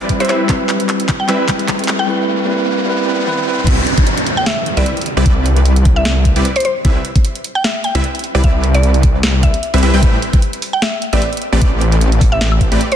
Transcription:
Already playing: G3 C4 E4 B4, riser
0.00 G3 C4 E4 B4 D5, clap, closed hi-hat
0.09 kick, closed hi-hat
0.20 G3 C4 E4 B4 C5 E5, closed hi-hat
0.25 closed hi-hat
0.29 G3 C4 E4 B4 C5 E5, clap, closed hi-hat
0.47 G3 C4 E4 B4 E5, kick, clap, closed hi-hat
0.69 clap, closed hi-hat
0.80 closed hi-hat
0.89 clap, closed hi-hat
1.00 closed hi-hat
1.09 kick, clap, closed hi-hat
1.20 G5
1.27 G3 C4 E4 B4 E5, clap, closed hi-hat
1.48 kick, clap, closed hi-hat
1.59 closed hi-hat
1.68 kick, clap, closed hi-hat
1.79 closed hi-hat
1.84 closed hi-hat
1.88 clap, closed hi-hat
1.99 G5
2.06 G3 C4 E4
2.10 B4
2.46 G3 C4 E4
2.50 B4
2.85 G3 C4 E4
2.89 B4
3.05 G3 C4 E4
3.09 B4
3.25 G3 C4 E4 B4, high tom
3.38 high tom
3.45 G3 C4 E4 B4
3.58 mid tom
3.67 C2 G3 C4 E4 B4 E5, kick, closed hi-hat, crash, downlifter
3.87 closed hi-hat
3.98 kick, closed hi-hat
4.07 closed hi-hat
4.17 closed hi-hat
4.27 closed hi-hat
4.37 G5
4.46 E5, snare, closed hi-hat
4.66 closed hi-hat
4.77 C2 G3 C4 E4 B4 D5 E5, closed hi-hat
4.86 closed hi-hat
4.97 closed hi-hat
5.01 closed hi-hat
5.06 closed hi-hat
5.17 C2 G3 C4 E4 B4 D5
5.26 C2 C4 E4 B4 D5, kick, closed hi-hat
5.46 closed hi-hat
5.57 closed hi-hat
5.66 closed hi-hat
5.76 closed hi-hat
5.85 kick, closed hi-hat
5.96 E5
6.05 snare, closed hi-hat
6.25 kick, closed hi-hat
6.36 C2 G3 C4 E4 B4 D5, closed hi-hat
6.45 closed hi-hat
6.56 C5, closed hi-hat
6.60 closed hi-hat
6.65 C5, closed hi-hat
6.85 C2 G3 C4 E4 B4 E5, kick, closed hi-hat
7.05 closed hi-hat
7.16 kick, closed hi-hat
7.25 closed hi-hat
7.35 closed hi-hat
7.44 closed hi-hat
7.55 G5
7.64 E5, snare, closed hi-hat
7.84 G5, closed hi-hat
7.95 C2 G3 C4 E4 B4 E5, closed hi-hat
8.04 closed hi-hat
8.15 closed hi-hat
8.19 closed hi-hat
8.24 closed hi-hat
8.35 C2 G3 C4 E4 B4 D5
8.44 C2 G3 C4 E4 B4 D5 E5, kick, closed hi-hat
8.64 closed hi-hat
8.74 D5, closed hi-hat
8.83 closed hi-hat
8.94 closed hi-hat
9.03 kick, closed hi-hat
9.23 snare, closed hi-hat
9.43 E5, kick, closed hi-hat
9.54 closed hi-hat
9.63 closed hi-hat
9.74 C2 G3 C4 E4 B4 E5, closed hi-hat
9.78 closed hi-hat
9.83 C2 G3 C4 E4 B4 E5, closed hi-hat
9.93 C2 G3 C4 E4 B4 G5
10.03 A1 A3 C4 G4 B4 E5, kick, closed hi-hat
10.22 closed hi-hat
10.33 kick, closed hi-hat
10.42 closed hi-hat
10.53 closed hi-hat
10.62 open hi-hat
10.73 G5
10.82 E5, snare, closed hi-hat
11.02 closed hi-hat
11.13 A1 A3 C4 G4 B4 D5 E5, closed hi-hat
11.22 closed hi-hat
11.33 closed hi-hat
11.37 closed hi-hat
11.42 closed hi-hat
11.53 A1 A3 C4 G4 B4 D5
11.62 A1 A3 C4 G4 B4 D5, kick, closed hi-hat
11.81 closed hi-hat
11.92 closed hi-hat
12.01 closed hi-hat
12.12 closed hi-hat
12.21 kick, open hi-hat
12.32 E5
12.41 snare, closed hi-hat
12.52 high woodblock
12.61 kick, closed hi-hat
12.72 A1 A3 C4 G4 B4 D5, closed hi-hat
12.81 closed hi-hat
12.92 C5, closed hi-hat

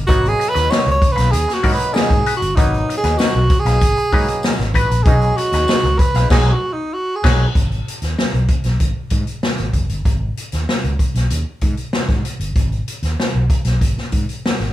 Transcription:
0.07 G#1 F#3 A#3 B3 D#4 F#4 B4 D#5, kick, closed hi-hat
0.25 G#4, closed hi-hat
0.39 muted clean electric guitar stroke, closed hi-hat
0.49 B4
0.54 D#2 D#4 F#4 B4 D#5, snare, closed hi-hat
0.70 D#4 F#4 B4 C#5 D#5, snare, tambourine
0.86 C#2, closed hi-hat
0.91 C#5
1.02 muted clean electric guitar stroke, kick, closed hi-hat
1.12 B4
1.16 B1 D#4 F#4 B4 F5, snare, closed hi-hat
1.31 D#2 G#4, closed hi-hat
1.48 muted clean electric guitar stroke, snare, closed hi-hat
1.53 F#4
1.63 G#2 F#3 A#3 B3 D#4 F#4 B4 D#5, kick, open hi-hat
1.74 B4
1.79 muted clean electric guitar stroke, closed hi-hat
1.93 D#4 F#4 G#4 B4 D#5, snare, tambourine
2.10 G#2, muted clean electric guitar stroke, kick, snare, closed hi-hat
2.26 D#4 F#4 B4 D#5, closed hi-hat
2.37 F#4
2.42 G1, muted clean electric guitar stroke, closed hi-hat
2.55 G#1 F#3 A#3 B3 D#4 F#4 B4 D#5, kick, closed hi-hat
2.74 closed hi-hat
2.89 muted clean electric guitar stroke, closed hi-hat
2.97 G#4
3.04 D#2 D#4 F#4 B4 D#5, snare, closed hi-hat
3.18 D#4 F#4 B4 D#5, snare, tambourine
3.35 B1
3.50 muted clean electric guitar stroke, kick, closed hi-hat
3.59 G#4
3.65 B1 D#4 F#4 B4 F5, snare, closed hi-hat
3.81 G#1, kick, closed hi-hat
3.97 muted clean electric guitar stroke, closed hi-hat
4.12 G#2 F#3 A#3 B3 D#4 F#4 B4 D#5, kick, open hi-hat
4.28 muted clean electric guitar stroke, closed hi-hat
4.43 snare, tambourine
4.59 G#1, muted clean electric guitar stroke, snare, closed hi-hat
4.74 A1 D#4 F#4 B4 D#5, kick, closed hi-hat
4.90 A#1, muted clean electric guitar stroke, closed hi-hat
5.04 B1 F#3 G#3 C#4 D#4 G#4 B4, kick, closed hi-hat
5.08 D#5
5.21 closed hi-hat
5.36 F#4, muted clean electric guitar stroke, closed hi-hat
5.52 D#2 D#4 G#4 B4 D#5, snare, closed hi-hat
5.68 D#4 G#4 B4 D#5, snare, tambourine
5.83 C#2, closed hi-hat
5.99 B4, muted clean electric guitar stroke, kick, closed hi-hat
6.14 B1 D#4 G#4 B4 F5, snare, closed hi-hat
6.30 B1 F#3 G#3 D#4 G#4 B4, kick, snare, crash
6.52 F#4
6.73 D#4
6.93 F#4
7.16 G#4
7.24 B1 F#3 G#3 D#4 G#4 B4 D#5, kick, snare, crash
7.55 G#1, kick, closed hi-hat
7.72 closed hi-hat
7.88 closed hi-hat
8.02 D#2, snare, closed hi-hat
8.19 snare
8.33 B1, closed hi-hat
8.48 kick, closed hi-hat
8.64 B1, snare, closed hi-hat
8.80 G#1, kick, closed hi-hat
9.10 G#2, kick, closed hi-hat
9.27 closed hi-hat
9.43 snare
9.58 G#1, snare, closed hi-hat
9.73 F#1, kick, closed hi-hat
9.89 G1, closed hi-hat
10.05 G#1, kick, closed hi-hat
10.37 closed hi-hat
10.52 D#2, snare, closed hi-hat
10.69 snare
10.84 C#2, closed hi-hat
10.99 kick, closed hi-hat
11.15 B1, snare, closed hi-hat
11.30 D#2, closed hi-hat
11.61 G#2, kick, closed hi-hat
11.77 closed hi-hat
11.93 snare
12.08 G#2, kick, snare, closed hi-hat
12.25 closed hi-hat
12.40 G1, closed hi-hat
12.56 G#1, kick, closed hi-hat
12.72 closed hi-hat
12.88 closed hi-hat
13.03 D#2, snare, closed hi-hat
13.20 snare
13.34 B1
13.50 kick, closed hi-hat
13.65 B1, snare, closed hi-hat
13.81 G#1, kick, closed hi-hat
13.98 snare
14.12 G#2, kick, closed hi-hat
14.29 closed hi-hat
14.46 snare
14.59 G#1, snare, closed hi-hat

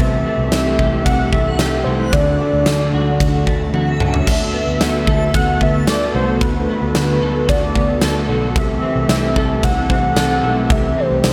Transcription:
Already playing: E3 A3 C4 G4 A4
0.00 C2 C3 E5
0.26 A3
0.38 C2
0.51 C2 E4, snare, ride, tambourine
0.79 C2 G4, kick
1.05 C2 E4 F#5, kick, ride
1.32 C2 A3 E5, kick
1.59 C2 G4, snare, ride, tambourine
1.84 C2 E4 C5
2.13 D2 D3 D4 F#4 D5, kick, ride
2.40 A3
2.53 D2
2.66 D2, snare, ride, tambourine
2.94 D2 F#4
3.20 D2, kick, ride
3.47 D2 A3, kick
3.74 D2 F#4, high tom
4.00 C#2 C#4, mid tom
4.14 floor tom
4.26 D2 D3 A3 B3 F#4 A4, kick, crash
4.30 E5
4.53 B3
4.67 D2
4.81 D2 F#4, snare, ride, tambourine
5.07 D2 A4, kick
5.34 D2 F#4 F#5, kick, ride
5.61 D2 B3 E5, kick
5.87 D2 A4 D5, snare, ride, tambourine
6.14 C2 F#4 C5
6.41 D2 D3 B4, kick, ride
6.69 B3
6.82 D2
6.94 D2 F#4, snare, ride, tambourine
7.22 D2 A4
7.48 D2 F#4 D5, kick, ride
7.75 D2 B3, kick
8.01 D2 A4, snare, ride, tambourine
8.29 B1 F#4
8.55 C2 C3 E3 A3 C4 G4 E5, kick, ride
8.82 C4
8.96 C2
9.08 C2 E4, snare, ride, tambourine
9.36 C2 A4, kick
9.63 C2 E4 F#5, kick, ride
9.89 C2 C4, kick
10.16 C2 A4, snare, ride, tambourine
10.43 B1 E4
10.70 C2 C3 E5, kick, ride
10.97 C4 C5
11.10 C2
11.23 C2 E4, snare, ride, tambourine

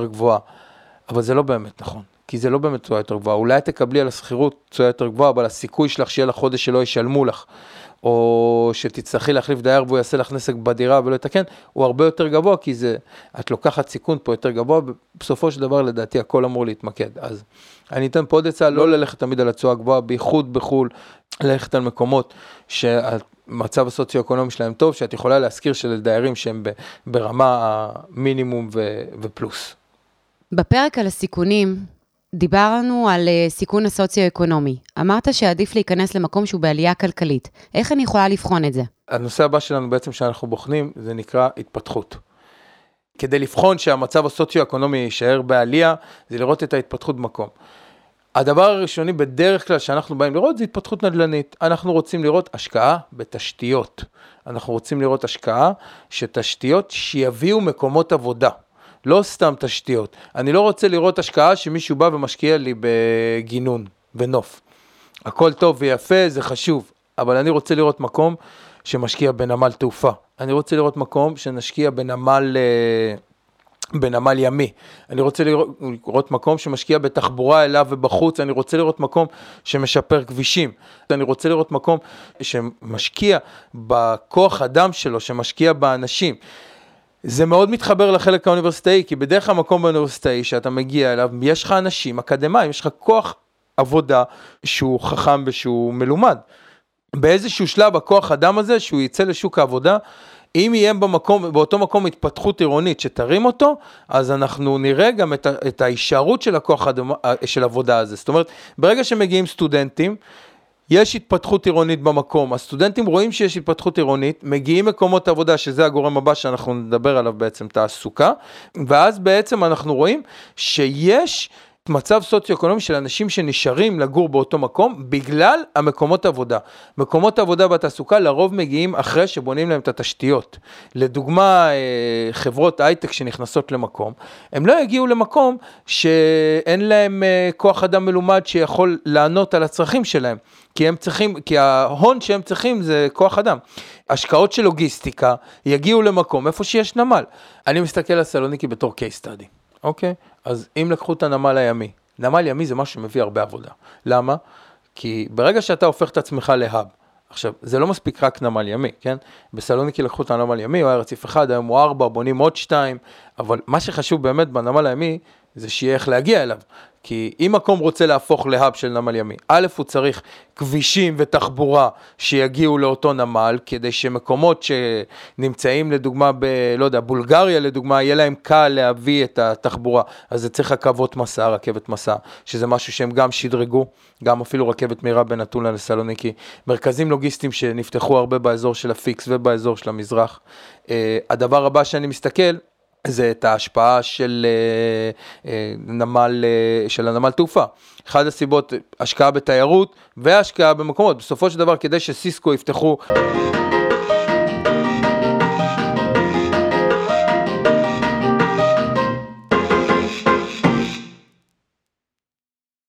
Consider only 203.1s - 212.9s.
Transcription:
Already playing: C5
203.15 F2 C3 D#3 G#3 C4 F4 D5, cowbell, high conga, low agogo, long guiro, claves
203.33 D#3 G#3 C4 F4 G#4 C5, high conga
203.43 F2
203.52 D#3 G#3 C4 F4 A#4 D#5, cowbell, high conga, low agogo, short guiro
203.71 D#3 F3 G#3 C4 F4 G#4 C5, high conga, low agogo, short guiro, claves
203.90 muted nylon-string guitar stroke, cowbell, high conga, long guiro
204.09 F3 D#4, high conga, low agogo
204.27 D#3 G#3 C4 F4, cowbell, high conga, low timbale, low agogo, short guiro, claves
204.37 F3
204.47 G4, high conga, short guiro
204.56 G2
204.65 C2 C3 D#3 A#3 C4 D#4 G4, cowbell, high conga, low agogo, long guiro
204.84 D#3 A#3 C4 G4, high conga, low agogo
204.93 C2
205.03 D#3 A#3 C4 G4 D#5, cowbell, high conga, low agogo, short guiro, claves
205.21 C3 D#3 A#3 C4 G4 A#4, high conga, short guiro
205.40 G4, muted nylon-string guitar stroke, cowbell, high conga, low conga, low agogo, long guiro, claves
205.58 C3 D#5 G5, high conga, low conga, low agogo
205.77 D#3 A#3 C4 G4, cowbell, high conga, short guiro
205.87 C3
205.96 C5 D#5, high conga, low agogo, short guiro
206.06 C2
206.15 F2 C3 D#3 G#3 C4 F4, cowbell, high conga, low agogo, long guiro, claves
206.34 D#3 G#3 C4 F4 G#4, high conga
206.43 F2
206.52 D#3 G#3 C4 F4 D#5, cowbell, high conga, low agogo, short guiro
206.71 D#3 F3 G#3 C4 F4 G#4 C5, high conga, low agogo, short guiro, claves
206.90 muted nylon-string guitar stroke, cowbell, high conga, long guiro
207.08 F3 D#4 F5, high conga, low agogo
207.27 D#3 G#3 C4 F4, cowbell, high conga, low timbale, low agogo, short guiro, claves
207.37 F3
207.46 G4 C5, high conga, short guiro
207.55 D2
207.65 C2 C3 D#3 A#3 C4 D#4 G4, cowbell, high conga, low agogo, long guiro
207.83 D#3 A#3 C4 G4, high conga, low agogo
207.92 C2
208.02 D#3 A#3 C4 G4 D#5, cowbell, high conga, low agogo, short guiro, claves
208.20 C3 D#3 A#3 C4 G4, high conga, short guiro
208.39 G4, muted nylon-string guitar stroke, cowbell, high conga, low conga, low agogo, long guiro, claves
208.57 C3 D#5, high conga, low conga, low agogo
208.76 D#3 A#3 C4 G4, cowbell, high conga, short guiro
208.86 C3
208.95 C5, high conga, low agogo, short guiro
209.05 C2
209.51 F2 F3 G#3 C4 F4 G#4 C5, cowbell, high conga, high timbale, long guiro, claves
209.70 F2 F3 G#3 C4 F4 G#4 C5, cowbell, high conga, high timbale, long guiro, claves
209.89 F2 F3 G#3 C4 F4 G#4 C5, cowbell, high conga, high timbale, long guiro, claves
210.26 F2 F3 G#3 C4 F4 G#4 C5, cowbell, high conga, high timbale, long guiro, claves
210.63 C2 C3 D#3 A#3 C4 G4 A#4, low bongo, low conga, low timbale, long guiro, claves

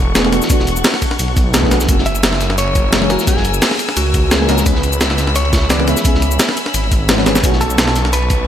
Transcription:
Already playing: E1 E3 A3 B3 D4 F#4 A4 F#5 C#6
0.14 E3 A3 B3 D4 G#4, snare, closed hi-hat, ride, cabasa
0.23 E3 A3 B3 D4 G#4, snare
0.31 E3 A3 B3 D4 F#4, snare, closed hi-hat, ride, cabasa
0.42 snare, cabasa
0.47 E3 A3 B3, kick, closed hi-hat, ride, cabasa
0.51 D4 F#4
0.59 E1, snare
0.67 closed hi-hat, ride, cabasa
0.76 cabasa
0.84 snare, closed hi-hat, open hi-hat, cabasa
0.94 snare
1.02 kick, closed hi-hat, ride, cabasa
1.11 snare
1.19 B1, closed hi-hat, ride, cabasa
1.28 ride
1.37 kick, closed hi-hat, ride, cabasa
1.53 E3 A3 B3 D4 G#4, snare, closed hi-hat, ride, cabasa
1.62 E3 A3 B3 D4 G#4, kick, snare
1.70 B1 E3 A3 B3 D4 F#4, snare, closed hi-hat, ride, cabasa
1.80 snare, cabasa
1.86 F#1 E3 G#3 A#3 A#4 G#5 E6, kick, closed hi-hat, ride, cabasa
1.90 C#4 F#4
1.99 snare
2.06 E5, closed hi-hat, ride, cabasa
2.15 ride, cabasa
2.23 snare, closed hi-hat, ride, cabasa
2.33 snare
2.40 snare, closed hi-hat, ride, cabasa
2.50 snare
2.58 C#5, closed hi-hat, ride, cabasa
2.67 ride
2.75 kick, closed hi-hat, ride, cabasa
2.91 E3 G#3 A#3 C#4 G#4, snare, closed hi-hat, ride, cabasa
3.00 E3 G#3 A#3 C#4 G#4, snare
3.09 E3 G#3 A#3 C#4 F#4 A#4, snare, closed hi-hat, ride, cabasa
3.19 snare, cabasa
3.25 E3 G#3 A#3 G#4, kick, closed hi-hat, ride, cabasa
3.29 C#4 F#4
3.37 F#1, snare
3.45 closed hi-hat, ride, cabasa
3.54 cabasa
3.62 snare, closed hi-hat, open hi-hat, cabasa
3.71 snare
3.79 closed hi-hat, ride, cabasa
3.89 snare
3.97 C#2 F#4, closed hi-hat, ride, cabasa
4.06 ride
4.14 kick, closed hi-hat, ride, cabasa
4.30 E3 G#3 A#3 C#4 G#4, snare, closed hi-hat, ride, cabasa
4.39 E3 G#3 A#3 C#4 G#4, snare
4.47 C#2 E3 G#3 A#3 C#4 F#4 A#4, snare, closed hi-hat, ride, cabasa
4.58 snare, cabasa
4.63 C#2 E3 G#3 B3 C#4 B4 B5, kick, closed hi-hat, ride, cabasa
4.68 C#4 G#4
4.76 snare
4.83 closed hi-hat, ride, cabasa
4.93 ride, cabasa
5.01 snare, closed hi-hat, ride, cabasa
5.09 snare
5.18 snare, closed hi-hat, ride, cabasa
5.27 snare
5.35 C#5, closed hi-hat, ride, cabasa
5.45 ride
5.53 kick, snare, closed hi-hat, ride, cabasa
5.63 snare
5.69 E3 G#3 B3 C#4 B4 D5, snare, closed hi-hat, ride, cabasa
5.78 E3 G#3 B3 C#4 B4, snare
5.86 E3 G#3 B3 C#4 G#4 E5, snare, closed hi-hat, ride, cabasa
5.97 snare, cabasa
6.02 E3 G#3 B3, kick, closed hi-hat, ride, cabasa
6.06 C#4 G#4
6.14 C#2, snare
6.22 closed hi-hat, ride, cabasa
6.31 cabasa
6.39 snare, closed hi-hat, open hi-hat, cabasa
6.49 snare
6.57 closed hi-hat, ride, cabasa
6.66 snare
6.74 G#1, closed hi-hat, ride, cabasa
6.84 ride
6.92 kick, closed hi-hat, ride, cabasa
7.07 E3 G#3 B3 C#4 B4, snare, closed hi-hat, ride, cabasa
7.17 E3 G#3 B3 C#4 B4, snare
7.25 G#1 E3 G#3 B3 C#4 G#4, snare, closed hi-hat, ride, cabasa
7.35 snare, ride, cabasa
7.41 B1 D3 A3 B3 A5 C#6, kick, closed hi-hat, ride, cabasa
7.45 C#4 F#4
7.53 snare
7.61 A4, closed hi-hat, ride, cabasa
7.70 ride, cabasa
7.78 snare, closed hi-hat, ride, cabasa
7.87 snare
7.96 snare, closed hi-hat, ride, cabasa
8.05 snare
8.13 B4, closed hi-hat, ride, cabasa
8.22 ride
8.30 kick, closed hi-hat, ride, cabasa

